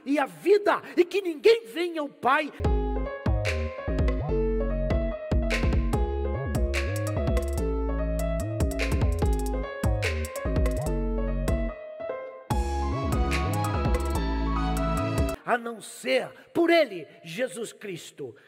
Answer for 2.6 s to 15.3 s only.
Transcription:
2.64 3.04 G#1 loud
2.64 2.94 G#4 loud
2.64 kick loud
2.96 3.04 C5 medium
3.06 3.22 C#5 medium
3.26 3.48 G#2 loud
3.26 3.42 D#5 medium
3.26 kick medium
3.47 3.66 D#2 loud
3.47 3.76 C5 medium
3.47 clap loud
3.78 3.86 C#5 medium
3.88 3.98 G#1 loud
3.88 4.26 D#5 medium
3.99 4.21 G#1 loud
3.99 kick medium
4.08 cross-stick loud
4.19 4.28 D#3 loud
4.29 4.88 F#1 loud
4.29 4.58 A4 loud
4.60 4.68 C#5 medium
4.70 4.86 D#5 medium
4.90 5.10 F#1 loud
4.90 5.07 E5 medium
4.90 kick medium
4.90 cross-stick medium
5.11 5.41 D#5 medium
5.31 5.62 F#1 loud
5.31 kick loud
5.42 5.50 E5 medium
5.52 5.68 C5 medium
5.52 clap loud
5.63 5.72 F#1 loud
5.63 kick loud
5.73 5.92 F#1 loud
5.73 kick loud
5.93 6.36 C#2 loud
5.93 6.23 G#4 loud
5.93 kick loud
5.93 closed hi-hat medium
6.25 6.32 C5 medium
6.34 6.47 C#3 loud
6.34 6.51 C#5 medium
6.45 6.54 C#2 loud
6.55 6.88 C#2 loud
6.55 6.71 D#5 medium
6.55 kick medium
6.55 closed hi-hat medium
6.75 7.05 C#5 medium
6.75 clap loud
6.75 closed hi-hat medium
6.86 7.15 G#2 loud
6.96 closed hi-hat loud
7.07 7.14 D#5 medium
7.07 closed hi-hat medium
7.16 7.27 C#2 loud
7.16 7.55 E5 medium
7.27 7.56 C#2 loud
7.27 kick medium
7.37 cross-stick loud
7.37 closed hi-hat medium
7.42 closed hi-hat medium
7.48 closed hi-hat soft
7.53 closed hi-hat soft
7.58 8.41 A1 loud
7.58 7.87 A4 medium
7.58 closed hi-hat medium
7.89 7.97 C#5 medium
7.98 8.15 D#5 medium
8.19 8.36 E5 medium
8.19 closed hi-hat medium
8.40 8.59 A2 medium
8.40 8.69 D#5 medium
8.40 closed hi-hat medium
8.60 8.90 A1 loud
8.60 kick loud
8.60 closed hi-hat loud
8.71 8.79 E5 medium
8.71 closed hi-hat medium
8.81 8.97 C5 medium
8.81 clap loud
8.92 9.01 A1 loud
8.92 kick medium
8.92 closed hi-hat medium
9.01 9.21 E2 loud
9.01 kick loud
9.12 closed hi-hat soft
9.19 9.61 G#1 loud
9.19 9.52 G#4 loud
9.19 kick loud
9.19 closed hi-hat soft
9.26 closed hi-hat medium
9.33 closed hi-hat medium
9.39 closed hi-hat medium
9.46 closed hi-hat medium
9.53 9.61 C5 medium
9.63 9.80 C#5 medium
9.83 10.06 G#2 loud
9.83 10.00 D#5 medium
9.83 kick medium
9.83 closed hi-hat medium
10.04 10.24 D#2 loud
10.04 10.34 C5 medium
10.04 clap loud
10.04 closed hi-hat medium
10.25 closed hi-hat loud
10.36 10.43 C#5 medium
10.36 closed hi-hat medium
10.45 10.56 G#1 loud
10.45 10.84 D#5 medium
10.56 10.78 G#1 loud
10.56 kick loud
10.66 cross-stick loud
10.66 closed hi-hat medium
10.71 closed hi-hat medium
10.77 10.86 D#3 loud
10.77 closed hi-hat soft
10.81 closed hi-hat soft
10.86 11.46 F#1 loud
10.86 11.16 A4 medium
10.86 closed hi-hat medium
11.18 11.26 C#5 medium
11.27 11.44 D#5 medium
11.48 11.68 F#1 loud
11.48 11.64 E5 medium
11.48 kick medium
11.48 cross-stick medium
11.48 closed hi-hat medium
11.69 11.98 D#5 medium
12.00 12.08 E5 medium
12.09 12.26 C5 medium
12.50 12.93 C#2 loud
12.50 14.13 C#3 medium
12.50 14.13 E3 medium
12.50 14.13 G#3 medium
12.50 15.34 E4 medium
12.50 12.80 G#5 loud
12.50 kick loud
12.50 closed hi-hat medium
12.50 crash loud
12.82 12.90 C6 medium
12.92 13.04 C#3 loud
12.92 13.11 E5 medium
12.92 13.08 C#6 medium
13.03 13.12 C#2 loud
13.12 13.45 C#2 loud
13.12 13.51 F#5 medium
13.12 13.29 D#6 medium
13.12 kick medium
13.12 closed hi-hat medium
13.33 13.62 C#6 medium
13.33 clap loud
13.33 closed hi-hat medium
13.44 13.72 G#2 loud
13.53 13.73 G#5 medium
13.53 closed hi-hat loud
13.64 13.72 D#6 medium
13.64 closed hi-hat medium
13.74 13.84 C#2 loud
13.74 14.13 E6 medium
13.85 14.14 C#2 loud
13.85 kick loud
13.94 cross-stick loud
13.94 closed hi-hat medium
14.00 closed hi-hat medium
14.05 closed hi-hat soft
14.10 closed hi-hat soft
14.15 14.99 A1 loud
14.15 15.34 C#3 medium
14.15 15.34 E3 medium
14.15 15.34 A3 medium
14.15 14.45 A5 loud
14.15 closed hi-hat medium
14.46 14.54 C#6 medium
14.56 14.76 F#5 medium
14.56 14.73 D#6 medium
14.77 15.34 E5 loud
14.77 14.93 E6 medium
14.77 closed hi-hat medium
14.97 15.17 A2 loud
14.97 15.27 D#6 medium
14.97 closed hi-hat medium
15.18 15.34 A1 loud
15.18 kick medium
15.18 closed hi-hat loud
15.29 15.34 E6 medium
15.29 closed hi-hat medium

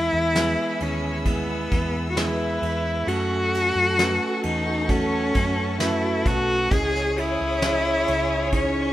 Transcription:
0.00 0.76 E3 medium
0.00 1.26 E3 medium
0.00 0.30 G#3 medium
0.00 0.30 B3 medium
0.00 1.48 B3 medium
0.00 0.30 E4 medium
0.00 0.83 E4 loud
0.00 0.31 G#4 medium
0.00 0.35 G#4 medium
0.00 2.13 G#4 medium
0.00 3.04 G#4 medium
0.00 3.04 E5 medium
0.00 3.04 B5 medium
0.00 3.04 E6 medium
0.12 0.55 E2 medium
0.12 0.57 E4 medium
0.35 1.21 G#3 medium
0.35 1.21 B3 medium
0.35 1.21 E4 medium
0.35 0.81 G#4 medium
0.35 1.22 B4 medium
0.35 snare medium
0.35 ride medium
0.59 1.03 E4 medium
0.80 1.67 D#2 medium
0.80 1.27 C#4 medium
0.80 1.72 G#4 medium
0.80 ride medium
1.04 1.94 E4 medium
1.25 2.12 G#3 medium
1.25 2.09 B3 medium
1.25 2.12 B3 medium
1.25 2.13 E4 medium
1.25 2.13 G#4 medium
1.25 kick medium
1.25 ride medium
1.49 3.17 B3 medium
1.71 2.59 E2 medium
1.71 2.17 G#4 medium
1.71 kick loud
1.71 ride medium
1.95 2.39 E4 medium
2.10 2.18 F#4 medium
2.16 3.03 G#3 medium
2.16 3.03 B3 medium
2.16 3.09 E4 medium
2.16 3.03 E4 medium
2.16 2.63 G#4 medium
2.16 3.04 G#4 medium
2.16 3.03 B4 medium
2.16 snare loud
2.16 ride medium
2.62 3.04 E2 medium
2.62 3.80 G#4 medium
2.62 ride medium
3.07 3.72 F#2 medium
3.07 4.88 F#3 medium
3.07 3.94 A3 medium
3.07 3.94 C#4 medium
3.07 4.44 F#4 loud
3.07 3.94 F#4 medium
3.07 6.68 A4 medium
3.07 6.72 A4 loud
3.07 3.94 A4 medium
3.07 6.68 F#5 medium
3.07 4.88 G#5 medium
3.07 6.68 C#6 medium
3.07 ride medium
3.31 5.13 C#4 medium
3.54 ride medium
3.75 4.18 F#2 medium
3.75 4.21 F#4 medium
3.98 4.85 A3 medium
3.98 4.85 C#4 medium
3.98 4.85 F#4 medium
3.98 4.86 B4 medium
3.98 snare medium
3.98 ride medium
4.22 4.66 F#4 medium
4.43 5.31 E2 medium
4.43 4.91 D#4 loud
4.43 ride medium
4.67 5.57 F#4 medium
4.89 6.81 F#3 medium
4.89 5.75 A3 medium
4.89 5.76 C#4 medium
4.89 5.79 C#4 loud
4.89 5.76 F#4 medium
4.89 5.76 A4 medium
4.89 6.70 A5 medium
4.89 kick medium
4.89 ride medium
5.13 6.94 C#4 medium
5.34 6.22 F#2 loud
5.34 kick medium
5.34 ride medium
5.58 6.03 F#4 medium
5.78 6.66 A3 medium
5.78 6.66 C#4 medium
5.78 6.28 E4 medium
5.78 6.67 F#4 medium
5.78 6.67 B4 medium
5.78 snare loud
5.78 ride medium
6.04 6.48 F#4 medium
6.26 6.68 B1 medium
6.26 6.74 F#4 loud
6.26 kick loud
6.26 ride medium
6.49 6.81 F#4 medium
6.70 7.36 C#2 medium
6.70 8.04 C#3 medium
6.70 8.52 C#3 medium
6.70 7.57 C#4 medium
6.70 7.58 E4 medium
6.70 7.20 G#4 loud
6.70 7.58 G#4 medium
6.70 8.93 C#5 medium
6.70 8.93 C#5 loud
6.70 7.58 D#5 medium
6.70 8.93 G#5 medium
6.70 8.51 D#6 medium
6.70 kick loud
6.70 ride medium
6.95 8.75 C#4 medium
6.95 snare soft
7.17 8.54 E4 loud
7.17 7.62 G#4 medium
7.17 ride medium
7.41 8.04 C#2 medium
7.62 8.48 C#4 medium
7.62 8.49 E4 medium
7.62 8.08 G#4 medium
7.62 8.49 G#4 medium
7.62 8.49 D#5 medium
7.62 snare loud
7.62 ride medium
8.07 8.93 C#2 medium
8.07 8.93 G#4 medium
8.07 ride medium
8.31 8.93 D#4 medium
8.52 8.93 C#3 medium
8.52 8.93 C#4 medium
8.52 8.93 C#4 loud
8.52 8.93 D#4 medium
8.52 8.93 E4 medium
8.52 8.93 G#4 medium
8.52 8.93 C#6 medium
8.52 kick medium
8.52 ride medium
8.76 8.93 C#4 medium

